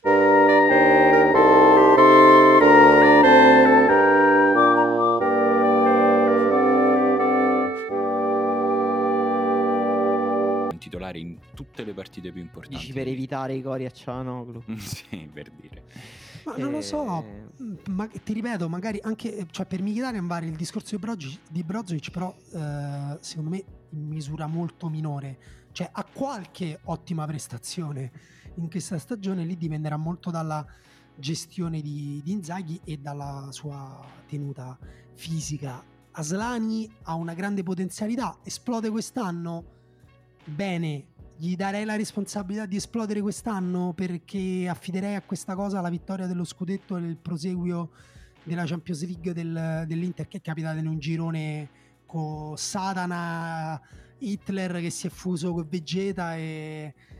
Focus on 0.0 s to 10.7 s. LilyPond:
<<
  \new Staff \with { instrumentName = "Flute" } { \time 6/8 \key g \minor \tempo 4. = 92 bes''4. g''4. | a''4. c'''4. | bes''4. a''4. | bes''4. d'''8 bes''8 d'''8 |
g''2. | fis''4. fis''4 r8 | g''2.~ | g''2. | }
  \new Staff \with { instrumentName = "Oboe" } { \time 6/8 \key g \minor bes''2. | c'''4. c'''4. | bes''4. a''4. | g''2~ g''8 r8 |
d''2. | d''4. d''4 r8 | d''2.~ | d''2. | }
  \new Staff \with { instrumentName = "Clarinet" } { \time 6/8 \key g \minor bes'4 d''8 c''4 bes'8 | a'4 g'8 a'4. | bes'4 d''8 c''4 a'8 | bes'4. r4. |
bes'4 d''8 c''4 bes'8 | a'4 g'8 a'4. | g'2.~ | g'2. | }
  \new Staff \with { instrumentName = "French horn" } { \time 6/8 \key g \minor d'2. | ees'4. ees'4. | d'4. c'4. | d'2~ d'8 r8 |
bes2. | c'4. c'4 r8 | bes2.~ | bes2. | }
  \new Staff \with { instrumentName = "Bassoon" } { \clef bass \time 6/8 \key g \minor g,4. ees,4. | c,4. c4. | d,4. d,4. | g,4. bes,4. |
g,2.~ | g,2~ g,8 r8 | g,2.~ | g,2. | }
>>